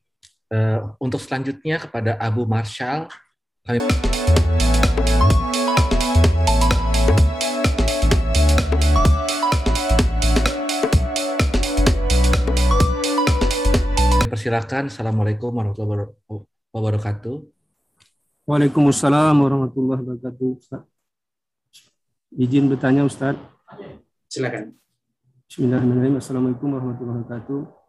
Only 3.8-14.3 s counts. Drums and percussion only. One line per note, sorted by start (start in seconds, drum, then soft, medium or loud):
3.90 kick loud
3.90 cross-stick loud
3.90 closed hi-hat medium
4.04 snare soft
4.13 open hi-hat medium
4.27 closed hi-hat soft
4.36 kick loud
4.36 snare medium
4.36 closed hi-hat medium
4.60 open hi-hat loud
4.74 closed hi-hat medium
4.83 kick loud
4.83 cross-stick loud
4.83 closed hi-hat medium
4.97 high bongo medium
5.07 open hi-hat medium
5.30 kick loud
5.30 closed hi-hat medium
5.54 open hi-hat loud
5.77 kick loud
5.77 cross-stick loud
5.77 closed hi-hat medium
5.91 snare soft
6.01 open hi-hat medium
6.15 closed hi-hat soft
6.24 kick loud
6.24 snare medium
6.24 closed hi-hat medium
6.47 open hi-hat loud
6.61 closed hi-hat medium
6.71 kick loud
6.71 cross-stick loud
6.71 closed hi-hat medium
6.94 open hi-hat medium
7.08 high bongo medium
7.18 kick loud
7.18 closed hi-hat medium
7.41 open hi-hat loud
7.64 kick loud
7.64 cross-stick loud
7.64 closed hi-hat medium
7.78 snare soft
7.88 open hi-hat loud
8.02 closed hi-hat soft
8.11 kick loud
8.11 snare medium
8.11 closed hi-hat medium
8.35 open hi-hat loud
8.49 closed hi-hat medium
8.58 kick loud
8.58 cross-stick loud
8.58 closed hi-hat medium
8.72 high bongo medium
8.82 open hi-hat medium
9.05 kick loud
9.05 closed hi-hat medium
9.29 open hi-hat loud
9.52 kick loud
9.52 cross-stick loud
9.52 closed hi-hat medium
9.66 snare soft
9.75 open hi-hat loud
9.89 closed hi-hat soft
9.99 kick loud
9.99 snare medium
9.99 closed hi-hat medium
10.22 open hi-hat loud
10.36 snare medium
10.36 closed hi-hat medium
10.46 cross-stick loud
10.46 closed hi-hat medium
10.69 open hi-hat loud
10.83 high bongo medium
10.93 kick loud
10.93 closed hi-hat medium
11.16 open hi-hat loud
11.39 kick loud
11.39 cross-stick loud
11.39 closed hi-hat medium
11.54 snare soft
11.63 open hi-hat loud
11.77 closed hi-hat soft
11.86 kick loud
11.86 snare medium
11.86 closed hi-hat medium
12.10 open hi-hat loud
12.24 closed hi-hat medium
12.33 kick loud
12.33 cross-stick loud
12.33 closed hi-hat medium
12.47 high bongo medium
12.57 open hi-hat loud
12.80 kick loud
12.80 closed hi-hat medium
13.04 open hi-hat loud
13.27 kick loud
13.27 cross-stick loud
13.27 closed hi-hat medium
13.41 snare soft
13.51 open hi-hat medium
13.65 closed hi-hat soft
13.74 kick loud
13.74 snare medium
13.74 closed hi-hat medium
13.97 open hi-hat loud
14.12 closed hi-hat medium
14.21 kick loud
14.21 cross-stick loud
14.21 closed hi-hat medium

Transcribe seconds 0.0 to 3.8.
Uh, untuk selanjutnya kepada Abu Marshall, kami